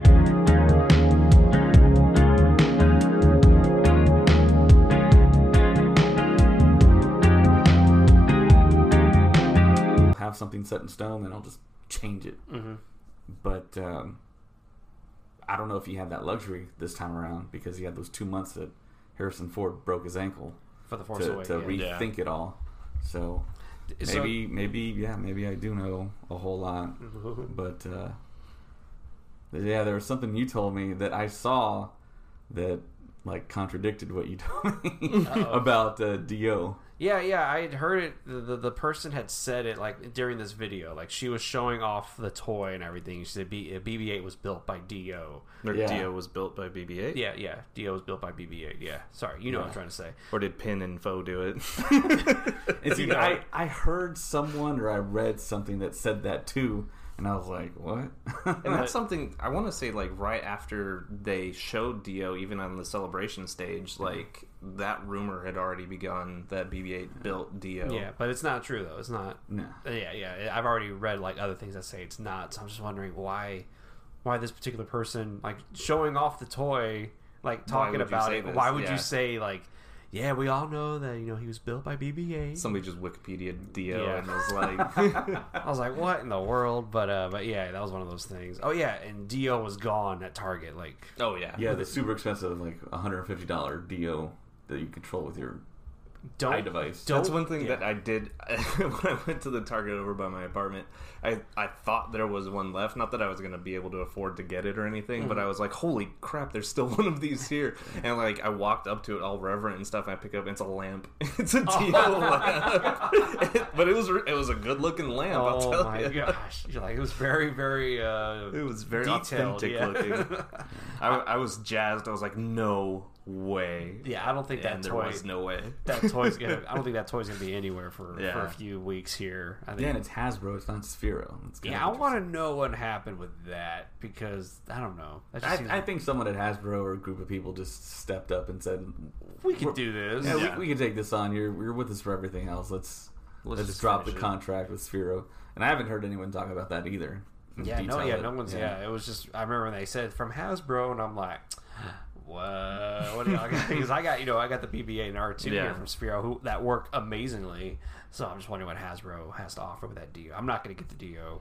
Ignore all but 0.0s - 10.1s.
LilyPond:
<<
  \new Staff \with { instrumentName = "Ambient pad" } { \time 4/4 \key ees \mixolydian \tempo 4 = 71 << { ees'''1~ | ees'''1~ | ees'''1 | } \\ { <des'' f''>1~ | <des'' f''>1 | <aes f'' g''>1 | } >> }
  \new Staff \with { instrumentName = "Clean electric guitar" } { \time 4/4 \key ees \mixolydian <aes des' f'>16 r16 <aes des' ees'>16 r4 <aes des' ees'>16 r8 <aes des' f'>8 r16 <aes des' ees'>8. | r8 <aes des' f'>16 r4 <aes des' f'>16 r8 <aes des' f'>8 r16 <aes des' f'>8. | r8 <aes ees' g'>16 r4 <aes ees' aes'>16 r8 <aes ees' g'>8 r16 <aes ees' g'>8. | }
  \new Staff \with { instrumentName = "Analog polysynth" } { \time 4/4 \key ees \mixolydian <f bes des' ees' aes'>8. <f bes des' ees' aes'>2.~ <f bes des' ees' aes'>16 | <f bes des' ees' aes'>8. <f aes bes des' ees'>2.~ <f aes bes des' ees'>16 | <f aes c' ees' g'>8. <f aes c' ees' g''>2.~ <f aes c' ees' g''>16 | }
  \new Staff \with { instrumentName = "Fretless electric bass" } { \clef bass \time 4/4 \key ees \mixolydian ees,16 r16 ees,16 r16 ees,8. r16 des,16 r16 des,16 ees,16 r16 ees,16 r16 ees,16 | ees,16 r16 ees,16 r16 ees,8. r16 des,16 r4. ees,16 | f,16 r16 f,16 r16 f,8. r16 ees,16 r16 ees,16 f,16 r16 f,16 r16 f,16 | }
  \new DrumStaff \with { instrumentName = "Drums" } \drummode { \time 4/4 <cgho hh bd>16 <cgho hh>16 hh16 <cgho hh>16 <cgho hh sn>16 <cgho hh>16 <hh bd>16 <cgho hh>16 <cgho hh bd>16 <cgho hh>16 hh16 <cgho hh>16 <cgho hh sn>16 <cgho hh>16 hh16 <cgho hh>16 | <cgho hh bd>16 <cgho hh>16 hh16 <cgho hh>16 <cgho hh sn>16 <cgho hh>16 <hh bd>16 <cgho hh>16 <cgho hh bd>16 <cgho hh>16 <hh bd>16 <cgho hh>16 <cgho hh sn>16 <cgho hh>16 <hh bd>16 <cgho hh>16 | <cgho hh bd>16 <cgho hh>16 hh16 <cgho hh>16 <cgho hh sn>16 <cgho hh>16 <hh bd>16 <cgho hh>16 <cgho hh bd>16 <cgho hh>16 hh16 <cgho hh>16 <cgho hh sn>16 <cgho hh>16 hh16 <cgho hh>16 | }
>>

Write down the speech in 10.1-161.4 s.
have something set in stone, and he'll just change it. Mm-hmm. But um, I don't know if he had that luxury this time around because he had those two months that Harrison Ford broke his ankle For the Force to, Awakens. to yeah. rethink it all. So So- maybe, maybe, yeah, maybe I do know a whole lot. But uh, yeah, there was something you told me that I saw that like contradicted what you told me about uh, D-O. Yeah, yeah, I had heard it. The, the the person had said it like during this video, like she was showing off the toy and everything. She said B, uh, BB-8 was built by D-O. Or Yeah. D-O was built by BB-8. Yeah, yeah, D-O was built by BB-8. Yeah, sorry, you know what I'm trying to say. Or did Pin and Foe do it? And see, You know I, it. I heard someone or I read something that said that too, and I was like, what? And that's something I want to say. Like right after they showed D-O, even on the celebration stage, like that rumor had already begun that BB-8 built D-O. Yeah, but it's not true though. It's not. no. Yeah, yeah. I've already read like other things that say it's not. So I'm just wondering why, why this particular person like showing off the toy, like talking would you about say it. Why would Yeah. you say like, yeah, we all know that you know he was built by BB-8. Somebody just Wikipedia D-O Yeah. and was like, I was like, what in the world? But uh, but yeah, that was one of those things. Oh yeah, and D-O was gone at Target. Like, "Oh yeah, Yeah, the super expensive, like $150 D-O that you control with your don't iDevice. don't- That's one thing yeah. that I did when I went to the Target over by my apartment. I, I thought there was one left. Not that I was going to be able to afford to get it or anything, Mm-hmm. but I was like, holy crap, there's still one of these here. And like, I walked up to it all reverent and stuff. And I pick up, it's a lamp. it's a D-O lamp. but it was it was a good looking lamp. I'll Oh tell my you. gosh! You're like it was very very. Uh, It was very Detailed, authentic yeah. looking. I, I was jazzed. I was like, no way. yeah, I don't think that and there toy. was no way. that toy's gonna. I don't think that toy's gonna be anywhere for, for a few weeks here. I think. Yeah, and it's Hasbro. It's not Sphero. It's kinda yeah, I want to know what happened with that because I don't know. That I, I think someone at Hasbro or a group of people just stepped up and said, we can do this. "Yeah, Yeah. We, we can take this on. You're you're with us for everything else. Let's let's, Let's just just drop the it." contract with Sphero." And I haven't heard anyone talk about that either. Yeah, no, yeah, it. no one's. Yeah. it was just. I remember when they said from Hasbro, and I'm like, what? What do y'all got? Because I got, you know, I got the BB-8 and R2 here from Sphero who that work amazingly. So I'm just wondering what Hasbro has to offer with that D-O. I'm not going to get the D-O